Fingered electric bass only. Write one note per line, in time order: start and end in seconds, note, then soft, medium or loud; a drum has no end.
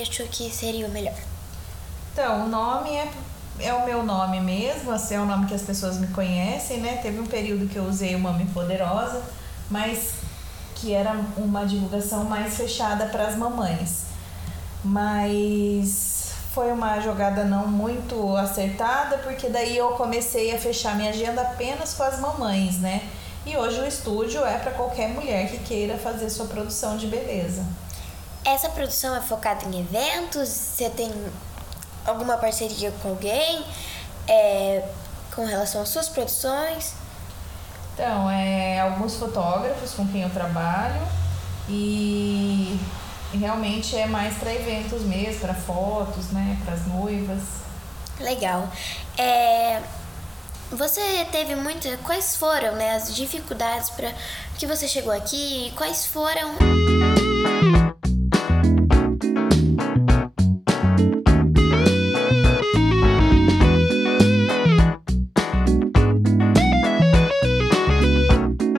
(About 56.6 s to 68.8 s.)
56.60 57.17 E2 medium
57.17 57.39 B1 medium
57.62 57.84 E3 medium
58.04 58.27 B1 medium
58.49 58.92 E2 medium
58.92 59.15 B1 medium
59.50 59.73 D#2 medium
59.96 60.18 B2 loud
60.39 60.51 F#2 medium
60.68 muted fingered electric bass stroke soft
60.83 61.06 F#2 medium
61.27 61.85 D#2 medium
61.85 62.08 F#2 medium
62.31 62.53 B2 medium
62.73 63.00 A1 medium
63.03 63.29 G#1 medium
63.32 63.63 F#1 medium
63.61 63.84 E2 medium
64.20 64.42 G#2 medium
64.65 64.88 E3 loud
65.08 65.20 B1 medium
65.38 muted fingered electric bass stroke soft
65.53 65.76 B1 medium
65.96 66.56 G#2 medium
66.55 66.77 B1 medium
67.00 67.22 E3 medium
67.42 67.65 B1 medium
67.87 68.30 C#2 medium
68.30 68.53 B1 medium